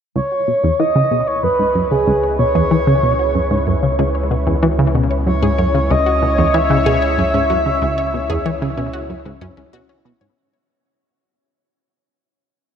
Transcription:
0.16 synth arpeggio sound C#2 C#4, analog synth bass C#2, analog synth pad C#4 E4 B4, soft synth lead C#5
0.32 synth arpeggio sound F#4
0.48 synth arpeggio sound B2
0.64 synth arpeggio sound E2 C#3
0.79 synth arpeggio sound E3 C#5, soft synth lead D#5
0.95 synth arpeggio sound C#3
1.11 synth arpeggio sound B2 G#4
1.27 soft synth lead C#5, synth arpeggio sound C#5
1.43 synth arpeggio sound F#2, soft synth lead B4
1.59 synth arpeggio sound G#2 C#4
1.75 synth arpeggio sound F#2 F#4
1.91 synth arpeggio sound C#3, soft synth lead G#4
2.07 synth arpeggio sound C#2 C#3
2.23 synth arpeggio sound C#5
2.39 synth arpeggio sound B2, soft synth lead C#5
2.55 synth arpeggio sound E2 G#4
2.71 synth arpeggio sound E3 C#5
2.87 synth arpeggio sound C#3
3.03 synth arpeggio sound B2 C#4
3.19 synth arpeggio sound F#4
3.35 synth arpeggio sound F#2
3.51 synth arpeggio sound G#2 C#3
3.67 synth arpeggio sound F#2 C#5
3.83 synth arpeggio sound C#3
3.99 synth arpeggio sound C#2 G#4
4.15 synth arpeggio sound C#5
4.31 synth arpeggio sound B2
4.47 synth arpeggio sound E2 C#4
4.63 synth arpeggio sound E3 F#4
4.79 synth arpeggio sound C#3
4.95 synth arpeggio sound B2 C#3
5.11 synth arpeggio sound C#5
5.27 synth arpeggio sound F#2, soft synth lead C#5, analog synth pad C#5
5.42 synth arpeggio sound G#2 G#4
5.58 synth arpeggio sound F#2 C#5
5.74 synth arpeggio sound C#3
5.90 synth arpeggio sound C#2 C#4, soft synth lead D#5
6.06 synth arpeggio sound F#4
6.22 synth arpeggio sound B2
6.38 synth arpeggio sound E2 C#3
6.54 synth arpeggio sound E3 C#5, soft synth lead E5
6.70 synth arpeggio sound C#3
6.86 synth arpeggio sound B2 G#4
7.02 synth arpeggio sound C#5
7.18 synth arpeggio sound F#2
7.34 synth arpeggio sound G#2 C#4
7.50 synth arpeggio sound F#2 F#4
7.66 synth arpeggio sound C#3
7.82 synth arpeggio sound C#2 C#3
7.98 synth arpeggio sound C#5
8.14 synth arpeggio sound B2
8.30 synth arpeggio sound E2 G#4
8.46 synth arpeggio sound E3 C#5
8.62 synth arpeggio sound C#3
8.78 synth arpeggio sound B2 C#4
8.93 synth arpeggio sound F#4
9.09 synth arpeggio sound F#2
9.25 synth arpeggio sound G#2 C#3
9.41 synth arpeggio sound F#2 C#4
9.57 synth arpeggio sound C#2 C#4
9.73 synth arpeggio sound B2 F#4
9.89 synth arpeggio sound C#4
10.05 synth arpeggio sound B2
10.21 synth arpeggio sound G#2 C#5

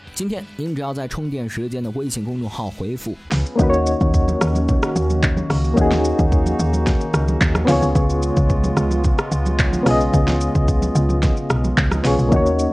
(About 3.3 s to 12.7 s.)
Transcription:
3.32 log drum bass C#2, snare, open hi-hat, shaker
3.46 shaker
3.56 log drum bass D#2, analog synth pad D#3 A#3 C#4 F#4, synth keys A#3 C#4 D#4, kick, low conga, shaker
3.61 synth keys F#4 B4
3.70 synth keys C#5, shaker
3.86 shaker
4.00 log drum bass D#2, kick, shaker
4.14 kick, shaker
4.28 high conga, shaker
4.41 log drum bass D#2, cross-stick, shaker
4.55 high conga, shaker
4.68 kick, low conga, shaker
4.82 cross-stick, shaker
4.96 log drum bass D#2, shaker
5.10 high conga, shaker
5.23 kick, clap, low conga, shaker
5.37 high conga, shaker
5.50 log drum bass C#2, cross-stick, open hi-hat, shaker
5.64 shaker
5.74 log drum bass D#2, synth keys A#3 C#4 D#4, analog synth pad D#4, kick, low conga, shaker
5.79 synth keys F#4 G#4
5.92 snare, shaker
6.05 shaker
6.19 log drum bass D#2, kick, shaker
6.32 kick, shaker
6.46 high conga, shaker
6.59 log drum bass D#2, shaker
6.73 high conga, shaker
6.86 kick, snare, low conga, shaker
7.00 shaker
7.13 log drum bass C#2, cross-stick, shaker
7.28 high conga, shaker
7.41 log drum bass D#2, kick, clap, low conga, shaker
7.55 cross-stick, high conga, shaker
7.65 log drum bass C#2, analog synth pad C#3 G#3 B3 F4, synth keys B3 C#4 F4, snare, open hi-hat, shaker
7.70 synth keys G#4 C#5
7.82 log drum bass C#2, shaker
7.95 log drum bass C#2, kick, low conga, shaker
8.10 shaker
8.23 shaker
8.37 log drum bass C#2, kick, shaker
8.50 kick, shaker
8.64 high conga, shaker
8.77 log drum bass C#2, cross-stick, shaker
8.91 high conga, shaker
9.04 kick, low conga, shaker
9.18 cross-stick, shaker
9.32 log drum bass C#2, shaker
9.46 high conga, shaker
9.59 kick, clap, low conga, shaker
9.73 high conga, shaker
9.83 log drum bass B1, synth keys B3 C#4 F4, cross-stick, open hi-hat, shaker
9.89 synth keys G#4 D#5
10.01 shaker
10.13 log drum bass C#2, kick, low conga, shaker
10.28 snare, shaker
10.41 shaker
10.55 log drum bass C#2, kick, shaker
10.68 kick, shaker
10.82 high conga, shaker
10.95 log drum bass C#2, low conga, shaker
11.09 high conga, shaker
11.23 kick, snare, low conga, shaker
11.37 shaker
11.50 log drum bass B1, cross-stick, shaker
11.64 high conga, shaker
11.77 log drum bass C#2, kick, clap, low conga, shaker
11.91 cross-stick, high conga, shaker
12.03 log drum bass B1, synth keys B3 C#4 F4 G#4 C#5, snare, open hi-hat, shaker
12.19 log drum bass B1, shaker
12.29 log drum bass D#2, analog synth pad D#3 A#3 C#4 F#4, synth keys A#3 C#4 D#4, kick, low conga, shaker
12.34 synth keys F#4 C#5
12.46 shaker
12.59 shaker

